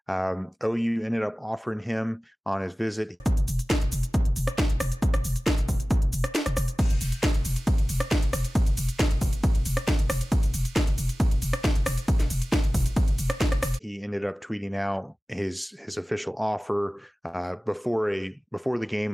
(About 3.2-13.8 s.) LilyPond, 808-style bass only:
\new Staff \with { instrumentName = "808-style bass" } { \clef bass \time 4/4 \key c \lydian \tempo 4 = 136 r16 e,,16 e,,16 r8 e,,16 e,,16 r8 e,,16 e,,16 r8 e,,16 e,,16 r16 | r16 e,,16 e,,16 r8 e,,16 e,,16 r8 e,,16 e,,16 r8 e,,16 e,,16 r16 | r16 e,,16 e,,16 r8 e,,16 e,,16 r8 e,,16 e,,16 r8 e,,16 e,,16 r16 | r16 e,,16 e,,16 r8 e,,16 e,,16 r8 e,,16 e,,16 r8 e,,16 e,,16 r16 |
r16 e,,16 e,,16 r8 e,,16 e,,16 r8 e,,16 e,,16 r8 e,,16 e,,16 r16 | r16 e,,16 e,,16 r8 e,,16 e,,16 r8 e,,16 e,,16 r8 e,,16 e,,16 r16 | }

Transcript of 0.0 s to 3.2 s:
Um, OU ended up offering him on his visit.